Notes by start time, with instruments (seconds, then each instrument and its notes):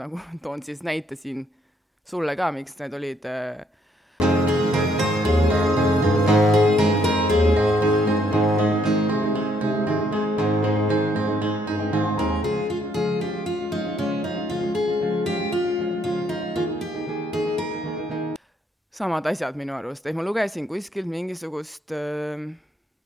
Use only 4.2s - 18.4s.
Already playing: bass clarinet F2, grand piano G#3 D#4 F4 C5, five-string banjo D#4, ambient pad G#4 F5 D#6
4.21 nylon-string guitar F2 C3 D#3 G#3 C4 G#4, five-string banjo D#3
4.47 five-string banjo C4, steel-string acoustic guitar G#4
4.59 nylon-string guitar D#3 G#3 C4 G#4
4.72 nylon-string guitar F2 C3 D#3 G#3 C4 G#4, bass clarinet F2, five-string banjo G#3, steel-string acoustic guitar A#4
4.85 nylon-string guitar D#3 G#3 C4 G#4
4.98 bass clarinet G#2, nylon-string guitar D#3 G#3 C4 G#4, five-string banjo C4, steel-string acoustic guitar C5
5.25 bass clarinet D#2, five-string banjo G#3, steel-string acoustic guitar G#4
5.37 nylon-string guitar D#3 G#3 C4 G#4
5.49 bass clarinet F2, grand piano G#3 D#4 F4 D#5, five-string banjo C4
5.62 nylon-string guitar D#3 G#3 C4 G#4
5.75 nylon-string guitar F2 C3 D#3 G#3 C4 G#4, bass clarinet F2, five-string banjo D#4
6.01 bass clarinet G2, nylon-string guitar D#3 G#3 C4 G#4, five-string banjo C4
6.14 nylon-string guitar D#3 G#3 C4 G#4
6.26 nylon-string guitar G#2 D#3 G#3 C4 D#4 G#4, bass clarinet G#2, five-string banjo D#3, grand piano G#3 C4 D#4 C5, ambient pad C5 G#5
6.54 five-string banjo C4, steel-string acoustic guitar G#4
6.65 nylon-string guitar G#3 C4 D#4 G#4
6.78 bass clarinet G2, nylon-string guitar G#2 D#3 G#3 C4 D#4 G#4, five-string banjo G#3, steel-string acoustic guitar A#4
6.91 nylon-string guitar G#3 C4 D#4 G#4
7.03 bass clarinet F2, nylon-string guitar G#3 C4 D#4 G#4, five-string banjo C4, steel-string acoustic guitar A#4
7.29 bass clarinet D#2, five-string banjo G#3, steel-string acoustic guitar G#4
7.43 nylon-string guitar G#3 C4 D#4 G#4
7.55 bass clarinet G#2, grand piano G#3 C4 D#4 D#5, five-string banjo C4
7.81 nylon-string guitar G#2 D#3 G#3 C4 D#4 G#4, five-string banjo D#4
8.06 bass clarinet G2, nylon-string guitar G#3 C4 D#4 G#4, five-string banjo C4
8.19 nylon-string guitar G#3 C4 D#4 G#4
8.31 nylon-string guitar G#2 D#3 G#3 C4 D#4 G#4, bass clarinet G#2, five-string banjo D#3, grand piano G#3 D#4 C5
8.57 grand piano G#3 D#4 D#5, nylon-string guitar G#3 C4 D#4, five-string banjo G#3
8.61 nylon-string guitar G#4
8.71 nylon-string guitar G#3 C4 D#4 G#4
8.84 nylon-string guitar G#2 D#3 G#3 C4 D#4 G#4, five-string banjo D#4
9.09 bass clarinet C3, nylon-string guitar G#3 C4 D#4 G#4, five-string banjo C4
9.22 nylon-string guitar G#3 C4 D#4 G#4
9.35 nylon-string guitar G#3 C4 D#4 G#4, five-string banjo G#3
9.61 bass clarinet C3, nylon-string guitar G#3 C4 D#4 G#4, five-string banjo D#4
9.73 nylon-string guitar G#3 C4 D#4 G#4
9.86 nylon-string guitar G#2 D#3 G#3 C4 D#4 G#4, five-string banjo C4
9.99 nylon-string guitar G#3 C4 D#4 G#4
10.11 grand piano G#3 D#4 G#4, nylon-string guitar G#3 C4 D#4, five-string banjo G#3
10.15 nylon-string guitar G#4
10.37 nylon-string guitar G#2 D#3 G#3 C4 D#4 G#4, bass clarinet G#2, five-string banjo D#3, grand piano G#3 D#4 C5
10.63 grand piano G#3 D#4 C5, nylon-string guitar G#3 C4 D#4 G#4, five-string banjo G#3
10.76 nylon-string guitar G#3 C4 D#4 G#4
10.89 nylon-string guitar G#2 D#3 G#3 C4 D#4 G#4, five-string banjo D#4
11.15 bass clarinet G#2, nylon-string guitar G#3 C4 D#4 G#4, five-string banjo C4
11.28 nylon-string guitar G#3 C4 D#4 G#4
11.41 nylon-string guitar G#3 C4 D#4 G#4, five-string banjo G#3
11.66 bass clarinet G2, nylon-string guitar G#3 C4 D#4 G#4, five-string banjo D#4
11.79 nylon-string guitar G#3 C4 D#4 G#4, grand piano D#5 G5
11.92 nylon-string guitar G#2 D#3 G#3 C4 D#4 G#4, bass clarinet G#2, five-string banjo C4, grand piano F5 G#5
12.05 nylon-string guitar G#3 C4 D#4 G#4, grand piano G#5 C6
12.17 bass clarinet D#2, nylon-string guitar G#3 C4 D#4 G#4, five-string banjo G#3, steel-string acoustic guitar A#4, grand piano G5 A#5
12.31 grand piano F5 G#5
12.43 nylon-string guitar C#3 F3 G#3 C#4 F4, steel-string acoustic guitar G#4
12.56 nylon-string guitar G#3 C#4 F4
12.70 steel-string acoustic guitar F4
12.82 nylon-string guitar G#3 C#4 F4
12.94 nylon-string guitar C#3 F3 G#3 C#4 F4, steel-string acoustic guitar G#4
13.20 nylon-string guitar F3 G#3 C#4 F4, steel-string acoustic guitar G4
13.33 nylon-string guitar G#3 C#4 F4
13.46 steel-string acoustic guitar F4
13.59 nylon-string guitar G#3 C#4 F4
13.71 nylon-string guitar F3 G#3 C#4 F4, steel-string acoustic guitar D#4
13.85 nylon-string guitar G#3 C#4 F4
13.98 nylon-string guitar C#3 F3 G#3 C#4 F4, steel-string acoustic guitar C#4
14.23 nylon-string guitar F3 G#3 C#4 F4, steel-string acoustic guitar D#4
14.36 nylon-string guitar G#3 C#4 F4
14.49 nylon-string guitar C#3 F3 G#3 C#4 F4, steel-string acoustic guitar F4
14.61 nylon-string guitar G#3 C#4 F4
14.75 steel-string acoustic guitar G#4
14.88 nylon-string guitar G#3 C#4 F4
15.01 nylon-string guitar C#3 F3 G#3 C#4 F4
15.26 nylon-string guitar F3 G#3 C#4 F4, steel-string acoustic guitar G4
15.40 nylon-string guitar G#3 C#4 F4
15.52 steel-string acoustic guitar F4
15.65 nylon-string guitar G#3 C#4 F4
15.79 nylon-string guitar F3 G#3 C#4 F4
15.91 nylon-string guitar G#3 C#4 F4
16.04 nylon-string guitar C#3 F3 G#3 C#4 F4, steel-string acoustic guitar F4
16.29 nylon-string guitar F3 G#3 C#4 F4, steel-string acoustic guitar D#4
16.41 nylon-string guitar G#3 C#4 F4
16.55 nylon-string guitar D#3 A#3 D#4 G#4, steel-string acoustic guitar F4
16.67 nylon-string guitar A#3 D#4 G#4
16.81 steel-string acoustic guitar G4
16.94 nylon-string guitar A#3 D#4 G#4
17.07 nylon-string guitar D#3 A#3 D#4 G#4
17.33 nylon-string guitar D#3 A#3 D#4 G#4, steel-string acoustic guitar G#4
17.45 nylon-string guitar A#3 D#4 G#4
17.58 steel-string acoustic guitar A#4
17.71 nylon-string guitar A#3 D#4 G#4
17.84 nylon-string guitar D#3 A#3 D#4 G#4
17.97 nylon-string guitar A#3 D#4 G#4
18.09 nylon-string guitar D#3 A#3 D#4 G#4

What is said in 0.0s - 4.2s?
nagu toon siis näite siin sulle ka, miks need olid äh,